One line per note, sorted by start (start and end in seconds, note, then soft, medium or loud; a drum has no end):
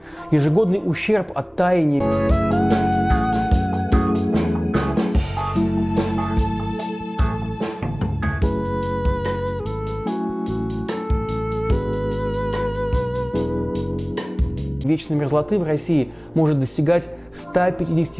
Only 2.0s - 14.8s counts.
2.00 3.07 F#1 loud
2.00 2.26 E3 medium
2.00 5.11 E3 medium
2.00 2.50 F#3 medium
2.00 5.17 G#3 soft
2.00 2.26 A3 medium
2.00 2.50 A3 medium
2.00 5.11 A3 medium
2.00 2.26 C#4 medium
2.00 2.50 C#4 medium
2.00 2.51 E4 medium
2.00 2.27 G#4 loud
2.00 2.31 G#4 medium
2.00 5.17 B4 medium
2.00 2.33 C#5 loud
2.00 5.11 G#5 medium
2.11 closed hi-hat soft
2.29 2.52 E5 loud
2.29 kick medium
2.29 closed hi-hat medium
2.50 3.48 F#3 medium
2.50 3.48 A3 medium
2.50 3.48 C#4 medium
2.50 3.48 E4 medium
2.50 3.49 G#4 medium
2.50 4.11 F#5 loud
2.50 muted clean electric guitar stroke soft
2.50 closed hi-hat soft
2.70 muted clean electric guitar stroke soft
2.70 snare loud
2.70 closed hi-hat medium
2.92 closed hi-hat soft
3.10 3.44 A1 medium
3.10 3.23 E3 medium
3.10 3.23 A3 medium
3.10 3.23 C#4 medium
3.10 3.23 G#4 medium
3.10 kick medium
3.10 closed hi-hat medium
3.32 muted clean electric guitar stroke soft
3.32 snare soft
3.32 closed hi-hat medium
3.52 3.85 F#2 loud
3.52 muted clean electric guitar stroke soft
3.52 kick medium
3.52 closed hi-hat medium
3.73 muted clean electric guitar stroke soft
3.73 closed hi-hat soft
3.92 4.26 F#2 medium
3.92 4.08 E3 medium
3.92 4.77 F#3 medium
3.92 4.77 A3 medium
3.92 4.09 A3 medium
3.92 4.77 C#4 medium
3.92 4.09 C#4 medium
3.92 4.77 E4 medium
3.92 4.77 G#4 medium
3.92 4.09 G#4 medium
3.92 kick loud
3.92 closed hi-hat medium
4.15 muted clean electric guitar stroke soft
4.15 closed hi-hat medium
4.33 4.67 E2 medium
4.33 muted clean electric guitar stroke soft
4.33 snare medium
4.55 muted clean electric guitar stroke soft
4.74 4.92 C#2 medium
4.74 4.90 E3 medium
4.74 4.90 A3 medium
4.74 4.90 C#4 medium
4.74 4.90 G#4 medium
4.74 snare medium
4.96 muted clean electric guitar stroke soft
4.96 snare medium
5.14 6.37 F#1 medium
5.14 8.38 A4 medium
5.14 8.38 A5 loud
5.14 muted clean electric guitar stroke soft
5.14 kick loud
5.14 crash medium
5.37 5.51 E3 medium
5.37 5.51 A3 medium
5.37 5.51 C#4 medium
5.37 5.50 G#4 medium
5.55 6.74 F#3 soft
5.55 6.74 A3 soft
5.55 6.75 E4 medium
5.55 muted clean electric guitar stroke soft
5.55 closed hi-hat medium
5.78 muted clean electric guitar stroke soft
5.97 muted clean electric guitar stroke soft
5.97 snare loud
5.97 closed hi-hat medium
6.18 6.32 E3 medium
6.18 6.32 A3 medium
6.18 6.32 C#4 medium
6.18 6.32 G#4 medium
6.37 6.71 G#1 medium
6.37 muted clean electric guitar stroke soft
6.37 kick medium
6.37 closed hi-hat medium
6.60 muted clean electric guitar stroke soft
6.79 muted clean electric guitar stroke soft
6.79 closed hi-hat medium
7.00 muted fingered electric bass stroke soft
7.18 7.53 A1 medium
7.18 7.31 E3 soft
7.18 7.32 A3 medium
7.18 7.32 C#4 medium
7.18 7.32 G#4 medium
7.18 kick medium
7.18 closed hi-hat medium
7.42 muted clean electric guitar stroke soft
7.60 muted clean electric guitar stroke soft
7.60 snare medium
7.82 7.98 A1 medium
7.82 muted clean electric guitar stroke soft
7.82 high tom medium
8.01 8.35 C#2 medium
8.01 mid tom medium
8.22 8.37 E3 medium
8.22 8.37 A3 medium
8.22 8.37 C#4 medium
8.22 8.36 G#4 medium
8.22 floor tom medium
8.41 9.61 F#1 medium
8.41 9.56 F#3 medium
8.41 9.56 A3 medium
8.41 9.56 C#4 medium
8.41 9.56 E4 soft
8.41 9.56 G#4 medium
8.41 9.61 B4 loud
8.41 kick medium
8.41 closed hi-hat medium
8.64 closed hi-hat soft
8.82 closed hi-hat medium
9.05 kick medium
9.05 closed hi-hat soft
9.24 cross-stick medium
9.24 closed hi-hat medium
9.46 closed hi-hat soft
9.60 9.67 G#4 medium
9.65 9.99 G#1 medium
9.65 10.10 A4 medium
9.65 closed hi-hat medium
9.86 closed hi-hat medium
10.05 11.20 F#3 medium
10.05 11.20 A3 medium
10.05 11.20 C#4 medium
10.05 11.20 E4 medium
10.05 10.48 F#4 medium
10.05 11.20 G#5 medium
10.05 closed hi-hat medium
10.29 muted fingered electric bass stroke soft
10.46 10.81 A1 medium
10.46 10.91 F#4 medium
10.46 closed hi-hat medium
10.70 closed hi-hat soft
10.88 11.74 A4 medium
10.88 cross-stick medium
10.88 closed hi-hat medium
11.10 11.26 A1 medium
11.10 kick medium
11.28 11.71 A1 medium
11.28 closed hi-hat medium
11.52 closed hi-hat soft
11.70 12.89 G#1 medium
11.70 12.84 G#3 medium
11.70 12.84 B3 medium
11.70 12.84 D4 medium
11.70 12.84 F#4 medium
11.70 12.85 G#4 medium
11.70 14.18 B4 loud
11.70 kick medium
11.70 closed hi-hat medium
11.93 closed hi-hat soft
12.11 closed hi-hat medium
12.33 closed hi-hat soft
12.53 cross-stick medium
12.53 closed hi-hat medium
12.75 closed hi-hat soft
12.93 13.27 B1 medium
12.93 kick medium
12.93 closed hi-hat medium
13.15 closed hi-hat soft
13.33 13.68 E1 medium
13.33 14.48 F#3 medium
13.33 14.48 B3 medium
13.33 14.49 D4 medium
13.33 14.49 E4 medium
13.33 14.49 G#4 medium
13.33 closed hi-hat medium
13.75 14.09 F#1 medium
13.75 closed hi-hat medium
13.98 closed hi-hat soft
14.17 cross-stick loud
14.17 closed hi-hat medium
14.39 14.55 E1 medium
14.39 kick medium
14.39 closed hi-hat soft
14.57 14.84 C#2 medium
14.57 closed hi-hat medium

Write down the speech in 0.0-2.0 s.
Ежегодный ущерб от таяния